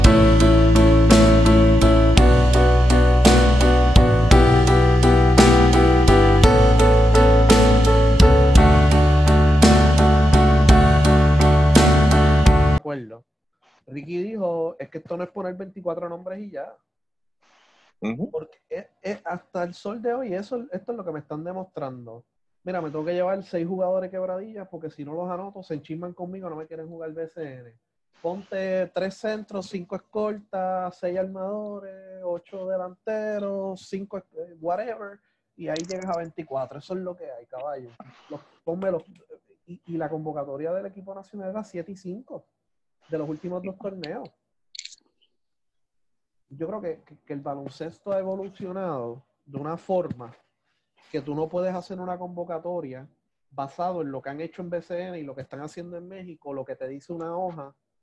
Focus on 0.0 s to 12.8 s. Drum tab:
RD |xxxxxx|xxxxxx|xxxxxx|xxxxxx|
SD |---o--|---o--|---o--|---o--|
BD |o-----|o----o|o-----|o----o|

RD |xxxxxx|xxxxxx|
SD |---o--|---o--|
BD |o-----|o----o|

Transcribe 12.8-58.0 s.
acuerdo. Ricky dijo, es que esto no es poner 24 nombres y ya. Porque hasta el sol de hoy, eso, esto es lo que me están demostrando mira, me tengo que llevar seis jugadores quebradillas porque si no los anoto, se enchisman conmigo, no me quieren jugar BCN. Ponte tres centros, cinco escoltas, seis armadores, ocho delanteros, cinco, eh, whatever, y ahí llegas a 24. Eso es lo que hay, caballo. Los, ponme los, y, la convocatoria del equipo nacional era 7 y 5 de los últimos dos torneos. Yo creo que el baloncesto ha evolucionado de una forma que tú no puedes hacer una convocatoria basado en lo que han hecho en BCN y lo que están haciendo en México, lo que te dice una hoja